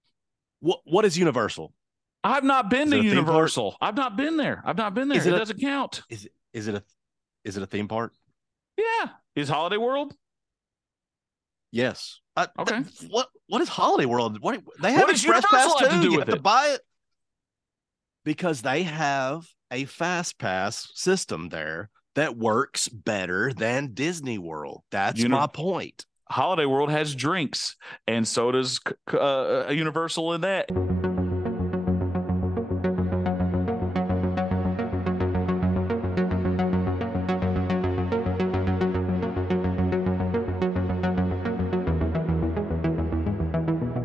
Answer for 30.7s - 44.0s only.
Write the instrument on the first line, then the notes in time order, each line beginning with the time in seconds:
synth arpeggio sound
30.76 F#2
30.90 F#2
31.04 F#3
31.18 F#2
31.32 F#2
31.45 A#3
31.59 F#2
31.73 F#3
31.87 F#2
32.01 F#2
32.15 F#3
32.29 F#2
32.43 F#2
32.57 A#3
32.71 F#2
32.84 F#3
32.98 F#2
33.12 F#2
33.26 F#3
33.40 F#2
33.54 F#2
33.68 A#3
33.81 F#2
33.95 F#3
34.09 F#2
34.23 F#2
34.37 F#3
34.51 F#2
34.65 F#2
34.79 A#3
34.93 F#2
35.06 F#3
35.20 F#2
35.35 F#2
35.48 F#3
35.62 F#2
35.76 F#2
35.90 A#3
36.04 F#2
36.17 F#3
36.31 F#2
36.45 F#2
36.59 F#3
36.73 F#2
36.87 F#2
37.01 A#3
37.15 F#2
37.29 F#3
37.42 F#2
37.56 F#2
37.70 F#3
37.84 F#2
37.98 F#2
38.12 A#3
38.26 F#2
38.39 F#3
38.53 F#2
38.67 F#2
38.81 F#3
38.95 F#2
39.09 F#2
39.23 A#3
39.37 F#2
39.50 F#3
39.64 F#2
39.78 F#2
39.92 F#3
40.06 F#2
40.20 F#2
40.34 A#3
40.48 F#2
40.62 F#3
40.76 F#2
40.89 F#2
41.03 F#3
41.17 F#2
41.31 F#2
41.45 A#3
41.59 F#2
41.73 F#3
41.87 E2
42.01 E2
42.15 E3
42.28 E2
42.42 E2
42.56 G#3
42.70 E2
42.84 E3
42.98 E2
43.12 E2
43.26 G#2
43.40 E2
43.54 E3
43.68 E3
43.82 B2
43.96 B2